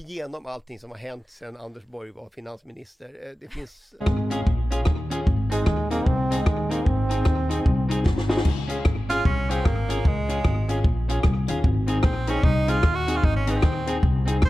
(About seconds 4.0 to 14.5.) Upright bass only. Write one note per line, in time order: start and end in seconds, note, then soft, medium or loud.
4.07 4.41 G#1 medium
4.47 4.81 A#1 loud
4.87 5.21 D#2 loud
5.27 5.60 G#1 loud
5.67 6.01 D#2 loud
6.07 6.47 C2 loud
6.47 6.80 D#2 medium
6.87 7.20 G#1 loud
7.27 7.60 D#2 loud
7.66 8.08 C2 loud
8.07 8.40 G#1 medium
8.46 8.80 C#2 medium
8.86 9.20 G#1 medium
9.26 9.60 C2 loud
9.65 9.99 G#1 medium
10.05 10.39 C#2 loud
10.45 10.79 G#1 loud
10.85 11.19 A#1 loud
11.25 11.46 C2 loud
11.49 11.63 D#2 medium
11.64 11.98 G#1 loud
12.04 12.38 A#1 loud
12.44 12.78 C2 loud
13.24 13.58 G#1 loud
13.64 13.98 D#2 medium
14.03 14.45 C2 loud
14.43 14.49 G#1 medium